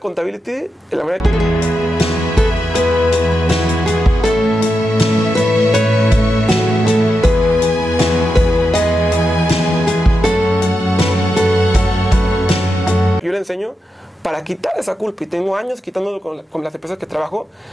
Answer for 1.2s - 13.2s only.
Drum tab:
CC |x---------------|----------------|----------------|----------------|
HH |--x-x-x-x-x-xxx-|x-x-x-x-x-x-x-x-|x-x-x-x-x-x-x-x-|x-x-x-x-x-x-x-x-|
SD |----o-------o---|----o-------o---|----o-------o---|----o-------o---|
BD |o-----o--------o|----------o-----|o-----o--------o|--------o-o-----|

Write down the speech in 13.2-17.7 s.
que yo le enseño, para quitar esa culpa. Y tengo años quitándolo con, con, las empresas que trabajo.